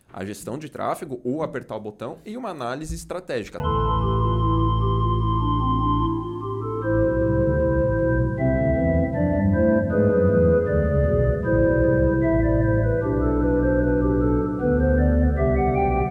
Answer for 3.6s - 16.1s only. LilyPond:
<<
  \new Staff \with { instrumentName = "Pipe organ" } { \time 4/4 \key a \minor \tempo 4 = 77 << { c'''2.~ c'''8 r8 | c''2 e''4 d''8 c''8 | b'4 d''4 c''4 e''16 d''16 c''16 b'16 | \key g \major g'16 a'16 b'16 c''16 b'16 g'16 a'8 b'16 c''16 d''8 e''16 fis''16 g''8 | } \\ { a'8 g'16 f'16 e'8 g'16 f'16 e'16 d'16 c'16 d'16 e'16 f'16 g'16 a'16 | e'4 e'4 c'4 d'8 e'8 | gis'2 e'2 | d'2 b4 g'4 | } >> }
  \new Staff \with { instrumentName = "Pipe organ" } { \clef bass \time 4/4 \key a \minor <a,, a,>2.~ <a,, a,>8 r8 | <a,, a,>16 <b,, b,>16 <c, c>16 <d, d>16 <c, c>16 <a,, a,>16 <b,, b,>8 <c, c>16 <d, d>16 <e, e>8 <f, f>16 <g, g>16 a8 | <gis, gis>16 <fis, fis>16 <e, e>8 <d, d>16 <cis, cis>16 <b,, b,>8 <a,, a,>16 <b,, b,>16 <c, c>8 <a,, a,>4 | \key g \major <b,, b,>2 <d, d>4 <c, c>8 <b,, b,>8 | }
>>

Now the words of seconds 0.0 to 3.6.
A gestão de tráfego, o apertar o botão e uma análise estratégica.